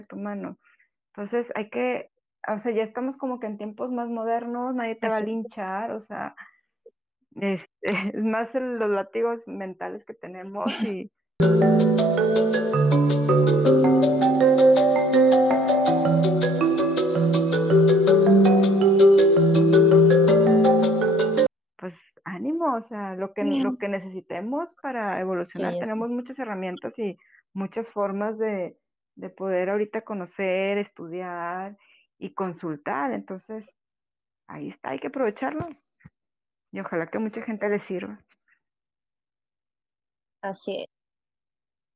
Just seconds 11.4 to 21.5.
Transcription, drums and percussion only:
11.42 maracas
11.80 maracas
11.98 maracas
12.36 maracas
12.53 maracas
12.91 maracas
13.10 maracas
13.47 maracas
13.66 maracas
14.03 maracas
14.22 maracas
14.58 maracas
14.76 maracas
15.13 maracas
15.32 maracas
15.68 maracas
15.86 maracas
16.23 maracas
16.41 maracas
16.77 maracas
16.97 maracas
17.34 maracas
17.52 maracas
17.88 maracas
18.07 maracas
18.44 maracas
18.63 maracas
18.99 maracas
19.18 maracas
19.55 maracas
19.73 maracas
20.10 maracas
20.28 maracas
20.64 maracas
20.83 maracas
21.19 maracas
21.38 maracas

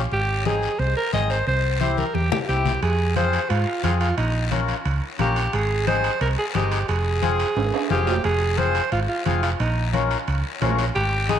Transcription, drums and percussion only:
0.12 high conga, long guiro
0.46 high conga, short guiro
0.63 short guiro
0.79 high conga, long guiro
1.13 high conga, short guiro
1.30 short guiro
1.47 high conga, long guiro
1.81 high conga, short guiro
1.98 high conga, short guiro
2.15 high conga, long guiro
2.32 low conga
2.49 short guiro
2.66 low conga, short guiro
2.82 high conga, high timbale, long guiro
3.16 high conga, high timbale, short guiro
3.33 high timbale, short guiro
3.50 high conga, high timbale, long guiro
3.84 high conga, high timbale, short guiro
4.01 high timbale, short guiro
4.18 high timbale, long guiro
4.52 high conga, high timbale, short guiro
4.68 high timbale, short guiro
4.85 high conga, high timbale, long guiro
5.19 high conga, high timbale, short guiro
5.36 high timbale, short guiro
5.53 high conga, high timbale, long guiro
5.87 high conga, high timbale, short guiro
6.04 high timbale, short guiro
6.21 high conga, high timbale, long guiro
6.55 high conga, high timbale, short guiro
6.71 high timbale, short guiro
6.88 high conga, high timbale, long guiro
7.23 high conga, high timbale, short guiro
7.40 high timbale, short guiro
7.57 high conga, high timbale, long guiro
7.74 high timbale
7.90 high conga, short guiro
8.07 low timbale, short guiro
8.24 high conga, high timbale, long guiro
8.58 high conga, high timbale, short guiro
8.75 high timbale, short guiro
8.92 high conga, high timbale, long guiro
9.26 high conga, high timbale, short guiro
9.43 high timbale, short guiro
9.60 high conga, high timbale, long guiro
9.94 high conga, high timbale, short guiro
10.11 high timbale, short guiro
10.28 high conga, high timbale, long guiro
10.61 high conga, high timbale, low timbale, short guiro
10.78 high timbale, short guiro
10.95 high conga, high timbale, long guiro
11.29 high conga, high timbale, short guiro

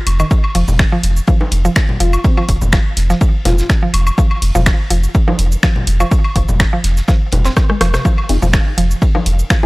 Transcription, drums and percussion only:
0.07 open hi-hat, ride, high woodblock
0.20 cabasa, high woodblock
0.31 kick, ride, cabasa
0.44 high woodblock
0.55 open hi-hat
0.68 low conga, cabasa
0.79 finger snap, kick, snare, ride, cabasa
1.03 open hi-hat, ride
1.17 cabasa
1.27 kick, ride, cabasa
1.41 low bongo
1.51 open hi-hat, ride
1.65 cabasa
1.76 finger snap, kick, snare, ride, cabasa
1.89 low conga
2.00 open hi-hat, ride
2.13 cabasa, high woodblock
2.24 kick, ride, cabasa
2.37 ride, high woodblock
2.49 kick, open hi-hat, ride
2.62 low conga, cabasa
2.72 finger snap, kick, snare, ride, cabasa
2.96 snare, open hi-hat, ride
3.10 snare, cabasa
3.21 kick, ride, cabasa
3.45 snare, open hi-hat, ride, low bongo, low conga
3.58 snare, cabasa
3.69 finger snap, kick, snare, ride, cabasa
3.94 open hi-hat, ride, high woodblock
4.07 cabasa, high woodblock
4.18 kick, ride, cabasa
4.31 high woodblock
4.42 open hi-hat
4.55 low conga, cabasa
4.66 finger snap, kick, snare, ride, cabasa
4.90 open hi-hat, ride
5.03 cabasa
5.15 kick, ride, cabasa
5.28 low bongo
5.39 open hi-hat, ride
5.52 cabasa
5.63 finger snap, kick, snare, ride, cabasa
5.76 low conga
5.87 open hi-hat, ride
6.00 cabasa, high woodblock
6.11 kick, ride, cabasa
6.24 ride, high woodblock
6.36 kick, open hi-hat, ride
6.49 low conga, cabasa
6.60 finger snap, kick, snare, ride, cabasa
6.84 snare, open hi-hat, ride
6.97 snare, cabasa
7.08 kick, snare, ride, cabasa
7.32 open hi-hat, ride, low bongo, low conga
7.44 snare, ride, cabasa
7.57 kick, cross-stick, snare, ride, cabasa
7.70 cross-stick
7.81 cross-stick, snare, open hi-hat, ride, high woodblock
7.94 cross-stick, snare, ride, cabasa, high woodblock
8.05 kick, ride, cabasa
8.18 high woodblock
8.29 open hi-hat
8.42 low conga, cabasa
8.53 finger snap, kick, snare, ride, cabasa
8.78 open hi-hat, ride
8.91 cabasa
9.02 kick, ride, cabasa
9.15 low bongo
9.26 open hi-hat, ride
9.39 cabasa
9.50 finger snap, kick, snare, ride, cabasa

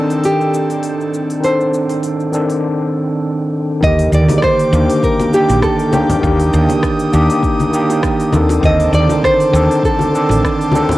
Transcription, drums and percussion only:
0.10 open hi-hat, cabasa
0.23 open hi-hat, cabasa
0.41 cabasa
0.54 cabasa
0.70 open hi-hat, cabasa
0.83 open hi-hat, cabasa
1.01 cabasa
1.14 cabasa
1.30 open hi-hat, cabasa
1.44 open hi-hat, cabasa
1.61 cabasa
1.74 cabasa
1.89 open hi-hat, cabasa
2.03 open hi-hat, cabasa
2.20 cabasa
2.33 cabasa
2.50 open hi-hat, cabasa
3.83 kick, cabasa
3.99 open hi-hat, cabasa
4.13 cabasa
4.28 open hi-hat, high bongo, high conga, cabasa
4.42 kick, cross-stick, cabasa
4.60 open hi-hat, cabasa
4.73 cabasa
4.90 open hi-hat, cabasa
5.03 kick, cabasa
5.19 open hi-hat, high bongo, high conga, cabasa
5.34 cabasa
5.49 open hi-hat, high bongo, cabasa
5.62 kick, cross-stick, cabasa
5.79 open hi-hat, cabasa
5.93 high bongo, high conga, cabasa
6.09 open hi-hat, low conga, cabasa
6.23 kick, cabasa
6.40 open hi-hat, cabasa
6.53 cabasa
6.69 open hi-hat, high bongo, high conga, cabasa
6.83 kick, cross-stick, cabasa
6.99 open hi-hat, cabasa
7.13 cabasa
7.30 open hi-hat, cabasa
7.43 kick, cabasa
7.60 open hi-hat, high conga, cabasa
7.74 cabasa
7.90 open hi-hat, high bongo, cabasa
8.03 kick, cross-stick, cabasa
8.20 open hi-hat, cabasa
8.32 high conga, cabasa
8.49 open hi-hat, high bongo, cabasa
8.63 kick, cabasa
8.80 open hi-hat, cabasa
8.94 cabasa
9.09 open hi-hat, high bongo, high conga, cabasa
9.23 kick, cross-stick, cabasa
9.40 open hi-hat, cabasa
9.55 cabasa
9.71 open hi-hat, cabasa
9.83 kick, cabasa
9.99 open hi-hat, high bongo, high conga, cabasa
10.15 cabasa
10.29 open hi-hat, high bongo, cabasa
10.43 kick, cross-stick, cabasa
10.61 open hi-hat, cabasa
10.72 high bongo, high conga, cabasa
10.89 open hi-hat, low conga, cabasa

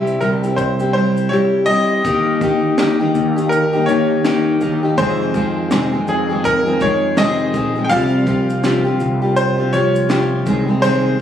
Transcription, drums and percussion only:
0.07 shaker
0.21 shaker
0.44 shaker
0.58 kick, shaker
0.80 shaker
1.17 shaker
2.05 kick, shaker
2.41 kick, shaker
2.78 snare, shaker
3.15 shaker
3.38 shaker
3.52 shaker
3.88 shaker
4.25 snare, shaker
4.61 shaker
4.98 kick, shaker
5.34 kick, shaker
5.71 snare, shaker
6.07 shaker
6.44 kick, shaker
6.81 kick, shaker
7.17 snare, shaker
7.54 kick, shaker
7.91 kick, shaker
8.27 kick, shaker
8.50 shaker
8.64 snare, shaker
9.00 shaker
9.37 shaker
9.73 shaker
9.95 shaker
10.10 snare, shaker
10.46 kick, shaker
10.83 shaker

